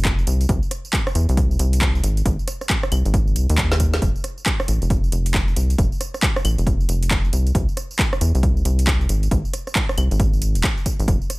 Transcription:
Already playing: analog synth bass F1
0.05 kick, clap, closed hi-hat, tambourine
0.19 tambourine
0.27 analog synth bass C2, closed hi-hat, tambourine
0.41 closed hi-hat, tambourine
0.49 analog synth bass C2, kick, closed hi-hat, tambourine
0.63 tambourine
0.71 cross-stick, closed hi-hat, tambourine
0.85 tambourine
0.93 kick, clap, closed hi-hat, tambourine
1.07 cross-stick, tambourine
1.15 analog synth bass E2, closed hi-hat, tambourine
1.29 analog synth bass C2, closed hi-hat, tambourine
1.37 kick, closed hi-hat, tambourine
1.51 tambourine
1.59 analog synth bass C2, closed hi-hat, tambourine
1.73 closed hi-hat, tambourine
1.81 kick, clap, closed hi-hat, tambourine
1.95 tambourine
2.03 analog synth bass G#1, closed hi-hat, tambourine
2.17 closed hi-hat, tambourine
2.26 analog synth bass G#1, kick, closed hi-hat, tambourine
2.39 tambourine
2.48 cross-stick, closed hi-hat, tambourine
2.61 cross-stick, tambourine
2.70 kick, clap, closed hi-hat, tambourine
2.83 cross-stick, tambourine
2.92 analog synth bass C2, closed hi-hat, tambourine, claves
3.05 analog synth bass G#1, closed hi-hat, tambourine
3.14 kick, closed hi-hat, tambourine
3.27 tambourine
3.36 analog synth bass C2, closed hi-hat, tambourine
3.50 analog synth bass D#2, closed hi-hat, tambourine
3.58 kick, clap, closed hi-hat, tambourine
3.72 snare, tambourine
3.80 kick, closed hi-hat, tambourine
3.94 snare, closed hi-hat, tambourine
4.02 analog synth bass F1, kick, closed hi-hat, tambourine
4.16 tambourine
4.24 cross-stick, closed hi-hat, tambourine
4.38 tambourine
4.46 kick, clap, closed hi-hat, tambourine
4.60 cross-stick, tambourine
4.68 analog synth bass A1, closed hi-hat, tambourine
4.82 analog synth bass F1, closed hi-hat, tambourine
4.90 kick, closed hi-hat, tambourine
5.04 tambourine
5.12 analog synth bass F1, closed hi-hat, tambourine
5.26 closed hi-hat, tambourine
5.34 kick, clap, closed hi-hat, tambourine
5.48 tambourine
5.56 analog synth bass C2, closed hi-hat, tambourine
5.70 closed hi-hat, tambourine
5.78 analog synth bass F1, kick, closed hi-hat, tambourine
5.92 tambourine
6.01 cross-stick, closed hi-hat, tambourine
6.14 cross-stick, tambourine
6.23 kick, clap, closed hi-hat, tambourine
6.36 cross-stick, tambourine
6.45 analog synth bass A1, closed hi-hat, tambourine, claves
6.58 analog synth bass F1, closed hi-hat, tambourine
6.67 kick, closed hi-hat, tambourine
6.81 tambourine
6.89 analog synth bass F1, closed hi-hat, tambourine
7.03 closed hi-hat, tambourine
7.11 kick, clap, closed hi-hat, tambourine
7.25 tambourine
7.33 analog synth bass C2, closed hi-hat, tambourine
7.47 closed hi-hat, tambourine
7.55 analog synth bass C2, kick, closed hi-hat, tambourine
7.69 tambourine
7.77 cross-stick, closed hi-hat, tambourine
7.91 tambourine
7.99 kick, clap, closed hi-hat, tambourine
8.13 cross-stick, tambourine
8.21 analog synth bass E2, closed hi-hat, tambourine
8.35 analog synth bass C2, closed hi-hat, tambourine
8.43 kick, closed hi-hat, tambourine
8.57 tambourine
8.65 analog synth bass C2, closed hi-hat, tambourine
8.79 closed hi-hat, tambourine
8.87 kick, clap, closed hi-hat, tambourine
9.01 tambourine
9.09 analog synth bass G#1, closed hi-hat, tambourine
9.23 closed hi-hat, tambourine
9.31 analog synth bass G#1, kick, closed hi-hat, tambourine
9.45 tambourine
9.53 cross-stick, closed hi-hat, tambourine
9.67 cross-stick, tambourine
9.75 kick, clap, closed hi-hat, tambourine
9.89 cross-stick, tambourine
9.98 analog synth bass C2, closed hi-hat, tambourine, claves
10.11 analog synth bass G#1, closed hi-hat, tambourine
10.20 kick, closed hi-hat, tambourine
10.33 tambourine
10.42 closed hi-hat, tambourine
10.55 analog synth bass D#1, closed hi-hat, tambourine
10.64 kick, clap, closed hi-hat, tambourine
10.77 tambourine
10.86 kick, closed hi-hat, tambourine
11.00 analog synth bass G#1, closed hi-hat, tambourine
11.08 analog synth bass F1, kick, closed hi-hat, tambourine
11.22 tambourine
11.30 cross-stick, closed hi-hat, tambourine

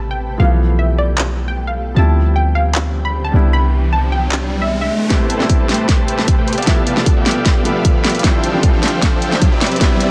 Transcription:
Already playing: 808-style bass A1, ambient pad C3 A3 G4 B4, felt piano G3 B3 C4 E4
0.11 synth pluck G5
0.38 808-style bass B1, felt piano E3 F3 A3 B3, ambient pad G3 A3 B3, synth pluck F5
0.79 synth pluck E5
0.98 synth pluck D5
1.18 clap
1.48 synth pluck G5
1.67 synth pluck F5
1.94 808-style bass D2, ambient pad D3 C4 G4, felt piano F3 G3 C4 E4, synth pluck A5, riser
2.36 synth pluck G5
2.55 synth pluck F5
2.75 clap
3.05 synth pluck B5
3.25 synth pluck A5
3.32 808-style bass C2, ambient pad C3 E3 B3 D4, felt piano G3 B3 D4
3.36 felt piano E4
3.53 synth pluck B5
3.93 synth pluck A5
4.12 synth pluck G5
4.32 clap
4.62 synth pluck E5
4.81 synth pluck E5
5.09 ambient pad C3 A3 G4, felt piano G3 B3 C4 E4, supersaw synth A3 G4 B4 C5 A5, kick, snare, closed hi-hat, riser
5.30 closed hi-hat
5.38 felt piano G3 C4 E4, snare
5.49 kick, closed hi-hat
5.60 supersaw synth A3 G4 B4 C5 A5
5.69 snare, closed hi-hat
5.74 closed hi-hat
5.89 kick, snare, closed hi-hat
6.08 closed hi-hat
6.18 snare
6.28 kick, closed hi-hat
6.38 supersaw synth A3 G4 B4 C5 G5
6.48 closed hi-hat
6.53 closed hi-hat
6.58 supersaw synth B3 G4 D5 E5 F5 A5, closed hi-hat
6.62 felt piano F3, closed hi-hat
6.67 ambient pad B2 F3, felt piano A3 B3 E4, kick, snare, closed hi-hat
6.87 closed hi-hat
6.95 felt piano F3 A3 B3, snare
7.06 kick, closed hi-hat
7.17 supersaw synth B3 G4 D5 E5 F5 G5
7.26 snare, closed hi-hat
7.31 closed hi-hat
7.45 kick, snare, closed hi-hat
7.63 felt piano F3 A3 B3, supersaw synth B3 G4 D5 E5 F5 B5, closed hi-hat
7.85 kick, closed hi-hat
8.04 snare, closed hi-hat
8.10 closed hi-hat
8.15 closed hi-hat
8.19 felt piano F3, closed hi-hat
8.24 felt piano G3 C4 E4, ambient pad D4 G4, supersaw synth D4 A4 C5 E5 F5 G5, kick, snare, closed hi-hat
8.44 closed hi-hat
8.52 felt piano F3 G3 C4
8.63 kick, closed hi-hat
8.73 supersaw synth D4 A4 C5 E5 F5 G5
8.83 snare, closed hi-hat
8.88 closed hi-hat
9.02 kick, snare, closed hi-hat
9.22 closed hi-hat
9.32 snare
9.42 kick, closed hi-hat
9.52 supersaw synth C4 G4 B4 D5 E5
9.61 ambient pad E3 D4 G4 B5, snare, closed hi-hat
9.66 closed hi-hat
9.71 supersaw synth C4 G4 B4 D5 E5, closed hi-hat
9.76 felt piano G3, closed hi-hat
9.80 felt piano B3 D4 E4, kick, snare, closed hi-hat
10.00 closed hi-hat

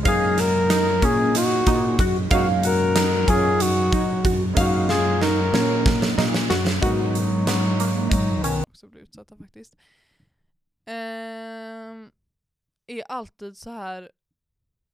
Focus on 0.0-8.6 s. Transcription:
0.03 fretless electric bass F#2, grand piano G#3 A#3 C#4 D#4, clean electric guitar D#4, synth arpeggio sound F5, kick, closed hi-hat
0.08 bass clarinet G#4
0.38 clean electric guitar F#4, bass clarinet A#4, snare, closed hi-hat
0.70 synth arpeggio sound D#4, snare, closed hi-hat
1.02 fretless electric bass A#2, synth arpeggio sound C#4, clean electric guitar F4, bass clarinet G#4, kick, closed hi-hat
1.35 clean electric guitar D#4, bass clarinet F#4, snare, closed hi-hat
1.67 fretless electric bass A#2, synth arpeggio sound D#4, kick, closed hi-hat
1.99 fretless electric bass F#2, synth arpeggio sound F#4, kick, closed hi-hat
2.30 fretless electric bass F#2, grand piano G#3 A#3 C#4, clean electric guitar D#4, synth arpeggio sound F5, kick, closed hi-hat
2.34 grand piano D#4, bass clarinet F#4
2.63 clean electric guitar F#4, bass clarinet A#4, closed hi-hat
2.96 synth arpeggio sound D#4, snare, closed hi-hat
3.28 fretless electric bass F#2, synth arpeggio sound C#4, clean electric guitar F4, bass clarinet G#4, kick, closed hi-hat
3.60 clean electric guitar D#4, bass clarinet F#4, closed hi-hat
3.92 fretless electric bass F#3, synth arpeggio sound D#4, kick, closed hi-hat
4.25 fretless electric bass F#2, synth arpeggio sound F#4, kick, closed hi-hat
4.54 fretless electric bass F#2, grand piano G#3 A#3 C#4, clean electric guitar D#4, synth arpeggio sound F5, kick, closed hi-hat
4.58 grand piano D#4, bass clarinet F#4
4.89 clean electric guitar F4, bass clarinet G#4, snare
5.21 synth arpeggio sound D#4, clean electric guitar F#4, bass clarinet A#4, snare
5.53 fretless electric bass A#2, synth arpeggio sound C#4, snare
5.86 kick, snare
6.02 snare
6.18 fretless electric bass A#2, synth arpeggio sound D#4, snare
6.34 snare
6.50 fretless electric bass F#2, synth arpeggio sound F#4, snare
6.67 snare
6.81 fretless electric bass G#2, bass clarinet F#3, grand piano G#3 B3 D#4 A#4, clean electric guitar D#4, synth arpeggio sound F#4, kick, closed hi-hat
7.15 closed hi-hat
7.47 synth arpeggio sound B3, snare, closed hi-hat
7.80 synth arpeggio sound A#3, closed hi-hat
8.10 fretless electric bass G#2, bass clarinet F#3, clean electric guitar D#4, kick, closed hi-hat
8.42 fretless electric bass B1, bass clarinet D#3, clean electric guitar B3, synth arpeggio sound C#4, closed hi-hat

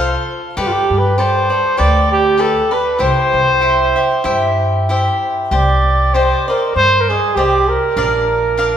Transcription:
Already playing: upright bass C2, cavaquinho F4 A4 C5, trumpet A4
0.00 cavaquinho F5
0.57 upright bass G2, cavaquinho G4 A4 B4 D5, trumpet G4
0.67 trumpet F4
0.73 trumpet G4
0.90 upright bass G2
0.98 trumpet B4
1.18 cavaquinho G4 A4 D5, trumpet C5
1.50 cavaquinho A4 D5
1.77 upright bass D2, cavaquinho G4 A4 B4 D5, trumpet D5
2.12 trumpet G4
2.37 cavaquinho G4 A4 B4 D5, trumpet A4
2.71 cavaquinho A4 B4 D5, trumpet B4
2.99 upright bass C2, cavaquinho E4 G4 C5 E5, trumpet C5
3.33 upright bass C2
3.61 cavaquinho E4 G4 C5 E5
3.96 cavaquinho G4 C5 E5
4.24 upright bass G2, cavaquinho E4 G4 C5 E5
4.89 cavaquinho E4 G4 C5 E5
5.51 upright bass C2, cavaquinho G4 C5 D5, trumpet D5
6.14 cavaquinho G4 C5 D5 D#5, trumpet C5
6.48 trumpet A#4, cavaquinho C5 D5 D#5
6.76 upright bass G2, trumpet C5
7.01 trumpet A#4
7.09 trumpet G#4, cavaquinho C5 D5 D#5
7.35 upright bass C2, trumpet G4, cavaquinho G4 C5 D5 D#5
7.68 trumpet A#4
7.96 upright bass A#1, cavaquinho D4 A#4 D5 F5
8.57 cavaquinho D4 A#4 D5 F5

